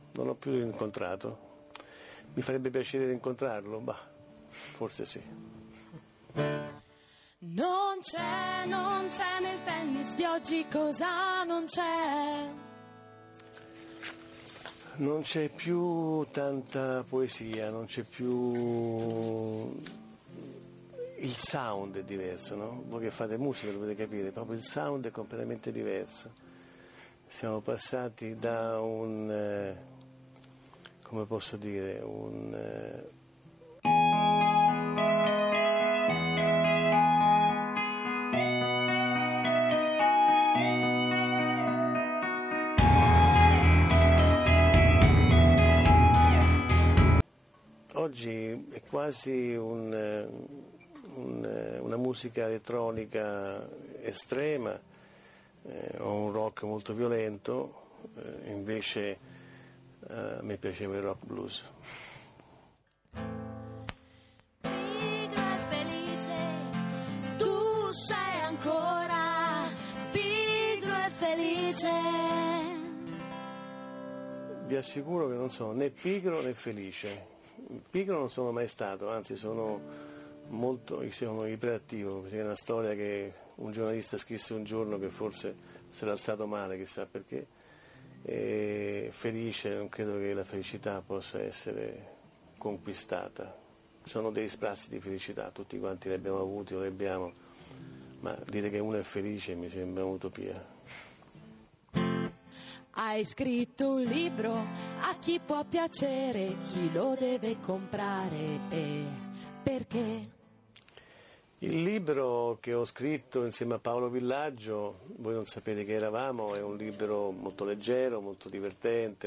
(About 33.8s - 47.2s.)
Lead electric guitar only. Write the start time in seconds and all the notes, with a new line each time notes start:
33.85 G#5
34.98 E5
35.26 D#5
35.55 E5
36.10 F#5
36.37 E5
36.92 G#5
38.33 F#5
39.45 E5
39.71 D#5
39.99 G#5
40.55 F#5
41.63 E5
42.79 G#5
43.91 E5
44.19 D#5
44.47 E5
45.03 F#5
45.31 E5
45.85 G#5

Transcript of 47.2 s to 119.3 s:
oggi è quasi un, eh, un, una musica elettronica estrema, o un rock molto violento, invece a me piaceva il rock blues. Felice. Vi assicuro che non sono né pigro né felice. Pigro non sono mai stato, anzi sono molto, sono iperattivo, è una storia che un giornalista scrisse un giorno che forse si era alzato male, chissà perché. E felice, non credo che la felicità possa essere conquistata. Sono dei sprazzi di felicità, tutti quanti li abbiamo avuti o li abbiamo, ma dire che uno è felice mi sembra un'utopia. Hai scritto un libro a chi può piacere, chi lo deve comprare e perché? Il libro che ho scritto insieme a Paolo Villaggio, voi non sapete che eravamo, è un libro molto leggero, molto divertente,